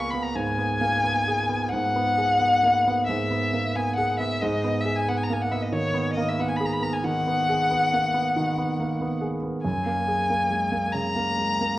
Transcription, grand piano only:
Already playing: C#2 A#3 B3 G#4
0.13 B3
0.35 G#2
0.58 B3
0.81 A#3
1.04 B3
1.28 G#4
1.49 B3
1.73 G#2
1.96 B3
2.18 G#4
2.41 B3
2.63 A#3
2.87 B3
3.09 G#2
3.31 B3
3.53 A#3
3.75 B3
3.98 G#4
4.20 B3
4.42 G#2
4.64 B3
4.85 G#4
5.08 B3
5.30 A#3
5.51 B3
5.72 D#3
5.94 B3
6.17 A#3
6.39 B3
6.61 G#4
6.82 B3
7.04 D#3
7.27 B3
7.49 G#4
7.71 B3
7.94 A#3
8.14 B3
8.37 D#3
8.58 B3
8.80 A#3
9.01 B3
9.21 G#4
9.43 B3
9.65 F#2
9.86 A#3
10.08 G#4
10.30 A#3
10.51 G#3
10.72 A#3
10.94 C#3
11.16 A#3
11.38 G#3
11.61 A#3

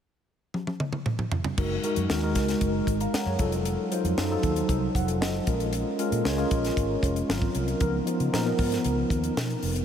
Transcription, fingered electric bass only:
1.58 F#1
1.97 F#2
2.10 D#2
2.36 C#2
2.61 F#1
2.87 G#1
3.13 muted fingered electric bass stroke
3.26 F#2
3.40 F1
4.04 F2
4.17 F#2
4.43 D#2
4.69 C2
4.95 F1
5.21 F#1
5.47 A#1
6.12 A#2
6.25 C#2
6.51 A#1
6.77 G#1
7.03 F1
7.29 G#1
7.55 C2
7.81 C#2
8.20 C#3
8.33 A#2
8.59 G#2
8.85 C#2
9.10 D#2
9.37 B2
9.63 F1

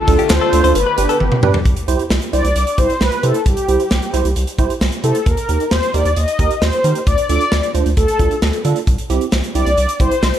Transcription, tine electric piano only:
0.08 D4 F4 A4
0.53 D4 F4 A4
0.64 D4 F4 A4
0.98 D4 G4 B4
1.43 D4 G4 B4
1.88 E4 G4 C5
2.33 E4 G4 C5
2.78 E4 G4 C5
3.23 E4 G4 C5
3.68 E4 G4 C5
4.14 E4 G4 C5
4.59 E4 G4 C5
5.04 E4 G4 C5
5.49 D#4 G4 A#4
5.94 D#4 G4 A#4
6.39 D#4 G4 A#4
6.84 D#4 G4 A#4
7.29 D4 F4 A4
7.74 D4 F4 C5
8.20 D4 F4 A4
8.65 D4 F4 A4
9.10 C4 E4 G4
9.55 C4 E4 G4
10.00 C4 E4 G4

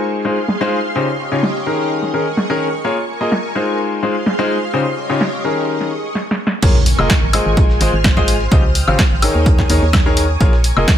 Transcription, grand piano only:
Already playing: G#3 D#4 F4 G#4 C5
0.25 G#3 D#4 F4 G#4 C5
0.61 G#3 D#4 F4 G#4 C5
0.96 C#3 C#4 D#4 F4 G4 C5
1.32 C#3 C#4 D#4 F4 G4 C#5
1.66 D#3 C#4 D#4 G#4 A#4
2.14 D#3 C#4 D#4 G#4 A#4
2.50 D#3 C#4 D#4 G#4 A#4
2.85 A#3 F4 G#4 A#4 C#5
3.21 A#3 F4 G#4 A#4 D#5
3.55 G#3 D#4 F4 G#4 C5
4.03 G#3 D#4 F4 G#4 C5
4.39 G#3 D#4 F4 G#4 C5
4.74 C#3 C#4 D#4 F4 G4 C5
5.10 C#3 C#4 D#4 F4 G4 C#5
5.44 D#3 C#4 D#4 G#4 A#4
6.63 A#3 F4 G#4 A#4 C#5
6.99 A#3 F4 G#4 A#4 D#5
7.34 G#3 F4 G#4 C5 D#5
7.81 G#3 F4 G#4 C5 D#5
8.17 G#3 F4 G#4 C5 D#5
8.52 C#3 F4 G4 C5 D#5
8.88 C#3 F4 G4 C5 F5
9.23 D#3 D#4 G#4 A#4 C#5
9.70 D#3 D#4 G#4 A#4 C#5
10.06 D#3 D#4 G#4 A#4 C#5
10.41 A#3 F4 G#4 A#4 C#5
10.77 A#3 F4 G#4 A#4 D#5

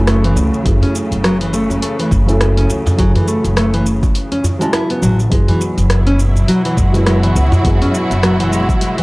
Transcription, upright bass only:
Already playing: F#1
0.36 C#2
0.66 F#1
1.11 F#1
2.11 F#1
2.69 C#2
2.99 F#1
3.44 F#1
5.02 A1
5.32 F#1
5.77 F#1
6.77 F#1
7.35 C#2
7.65 F#1
8.10 F#1

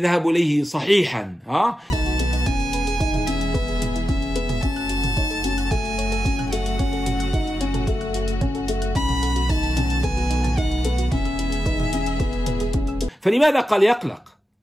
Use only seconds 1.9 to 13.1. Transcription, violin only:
1.92 A5
2.46 G#5
3.27 E5
4.07 E5
4.61 A5
5.71 G#5
6.52 F#5
8.95 B5
9.50 A5
10.04 G#5
10.58 F#5
11.13 E5

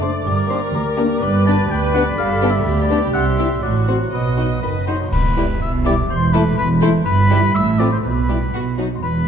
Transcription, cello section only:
Already playing: F#2
0.27 G2
0.75 D2
1.22 G2
1.70 D2
2.18 G2
2.66 D2
3.14 C3
3.63 A2
4.13 B2
4.63 F#2
5.13 E2
5.62 B2
6.10 E2
6.58 E2
7.07 G2
7.55 A2
8.04 B2
8.54 B2
9.03 E2

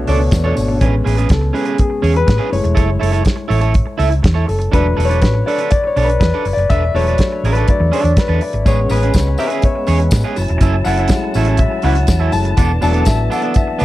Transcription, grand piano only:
Already playing: B2 B3 D4 A4 C#5 D5
0.08 B2 B3 D4 A4 C#5
0.44 B2 B3 D4 A4 C#5
0.81 G#3 B3 C#4
1.33 A4
1.54 G#3 B3 C#4
1.80 G#4
2.16 B4
2.52 G#3 A3 E4 C#5
4.48 A4
4.73 F#3 A3 D4 B4
5.05 C#5
5.21 B4
5.46 D5
5.71 D5
5.87 C#5
6.04 B4
6.20 B4
6.53 D5
6.70 E5
6.94 F#3 A3 D4 C#5
7.52 B4
7.69 F#3 A3 D4 D5
7.94 C#5
8.19 B4
8.42 D5
8.65 G#3 B3 C#4 C#5
8.91 B4
9.39 E5
9.65 C#5
10.84 F#5
11.09 G#3 A3 E4
11.59 E5
11.84 F#5
12.32 G#3 A3 E4 A5
12.81 F#3 A3 D4 A5
13.07 E5
13.32 F#5
13.57 E5

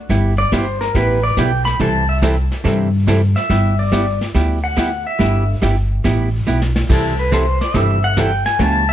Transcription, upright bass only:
0.09 G1
0.52 G1
0.95 A1
1.37 B1
1.80 C2
2.65 G2
3.50 G1
4.35 D2
5.20 G1
5.62 G1
6.05 A1
6.47 B1
6.90 C2
7.74 G1
8.59 C#2

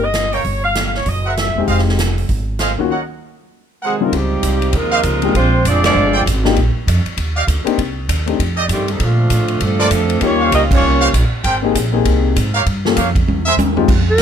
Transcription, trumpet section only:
0.33 A#4 C#5 F5 G5
1.25 A#4 C5 E5 F#5
1.68 G#4 C5 D#5 F5
2.60 G#4 C5 D#5 F5
2.91 A#4 C#5 D#5 F#5
3.83 G#4 A#4 C5 F#5
4.92 G4 C5 D#5 F5
6.13 G#4 C5 D5 G5
7.36 G4 D5 D#5 F5
8.57 G4 A4 D5 D#5
9.80 A4 A#4 C5 D5
10.40 G4 C5 C#5 F5
11.01 G4 C5 C#5 F5
11.44 G#4 A#4 C5 G5
12.54 G4 A#4 C#5 F5
12.96 G4 A#4 C#5 F5
13.46 G#4 A#4 C5 E5

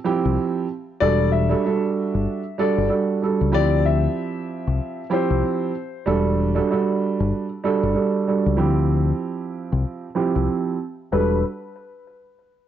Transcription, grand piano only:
0.04 F3 C4 E4 G4
1.00 G3 D4 F#4 A4
1.49 G3 D4 F#4 A4
1.65 G3 D4 F#4 A4
2.58 G3 D4 F#4 A4
2.89 G3 D4 F#4 A4
3.22 G3 D4 F#4 A4
3.52 F3 C4 E4 G4
5.10 F3 C4 E4 G4
6.06 G3 D4 F#4 A4
6.55 G3 D4 F#4 A4
6.70 G3 D4 F#4 A4
7.64 G3 D4 F#4 A4
7.94 G3 D4 F#4 A4
8.27 G3 D4 F#4 A4
8.57 F3 C4 E4 G4
10.15 F3 C4 E4 G4
11.12 G3 D4 F#4 A4

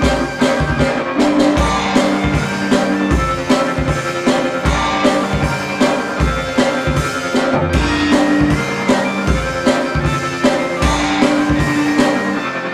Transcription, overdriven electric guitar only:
0.00 F2 C3 F3
0.20 muted overdriven electric guitar stroke
0.39 D#3 A#3 D#4
0.78 A#2 F3 A#3
0.96 F2 C3 F3
1.16 G2 D3 G3
1.55 G2 D3 G3 A#3 D4
1.59 A#4
2.33 G2 D3 G3 A#3 D4 A#4
3.10 F3 C4 F4
3.14 A4
3.87 F3 C4 F4
3.91 A4
4.63 G2 D3 G3 A#3 D4
4.67 A#4
5.40 G2 D3 G3 A#3 D4 A#4
6.17 F3 C4 F4
6.22 A4
6.96 F3 C4 F4
7.01 A4
7.74 G2 D3 G3 A#3 D4
7.79 A#4
8.51 G2 D3 G3 A#3 D4 A#4
9.27 F3 C4 F4 A4
10.02 F3 C4 F4 A4
10.80 G2 D3 G3 A#3 D4
10.84 G4
11.57 G2 D3 G3 A#3 D4 G4
12.35 F2 C3 F3 A3 C4 F4

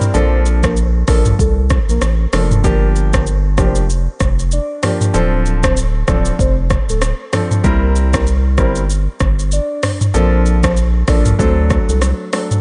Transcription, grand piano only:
Already playing: G3 C4 E4 A#4
0.14 F3 A#3 D4 A4
1.08 F3 A#3 D4 A4
2.33 F3 A#3 D4 A4
2.64 F3 A#3 D4 G4
3.58 F3 A#3 D4 G4
4.83 F3 A#3 D4 G4
5.14 F3 C4 D4 A4
6.08 F3 C4 D4 A4
7.33 F3 C4 D4 A4
7.64 G3 C4 E4 A#4
8.58 G3 C4 E4 A#4
10.14 F3 A#3 D4 A4
11.08 F3 A#3 D4 A4
11.39 F#3 A3 D4 A4
12.33 F#3 A3 D4 A4

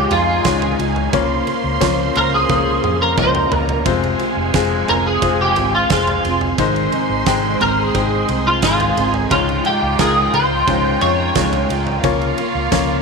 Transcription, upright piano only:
Already playing: G#2 G#3 D#4 F4 C#5
0.45 G#3 D#4 F4 C#5
1.13 C#3 A#3 C#4 F4 C#5
1.80 A#3 C#4 F4 C#5
2.49 A#3 C#4 F4 C5
2.56 C#5
3.18 A#3 C#4 F4 D#5
3.86 C3 G#3 C4 F4 C5
4.55 G#3 C4 F4 G#4
5.22 G#3 C4 F4 C5
5.91 G#3 C4 F4 G#4
6.59 G#2 D#3 G#3 C4 D#4 C5
7.27 G#3 C4 D#4 G5
7.95 G#3 C4 D#4 G5
8.63 G#3 C4 D#4 C5
9.32 G#2 G#3 D#4 F4 C#5
9.99 G#3 D#4 F4 A#4
10.68 G#3 C#4 D#4 F4
11.36 G#3 D#4 F4 C#5
12.04 C#3 A#3 C#4 F4 C#5
12.72 A#3 C#4 F4 C#5

